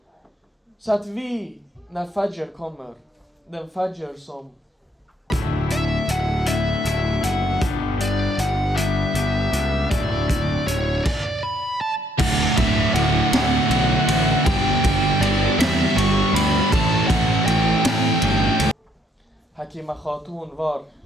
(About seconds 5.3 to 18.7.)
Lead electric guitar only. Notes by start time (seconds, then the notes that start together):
5.72 E5
6.11 F#5
6.48 E5
6.88 E5
7.24 F#5
8.01 D5
8.40 F#5
8.77 E5
9.91 D5
10.67 C#5
11.05 D5
11.43 B5
11.81 A5
12.19 F#5
12.57 E5
12.94 F#5
14.45 G5
15.21 D5
15.59 E5
15.97 C#6
16.35 B5
16.72 A5
17.07 F#5
17.46 G5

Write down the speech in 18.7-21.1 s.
Hakima Khatun var,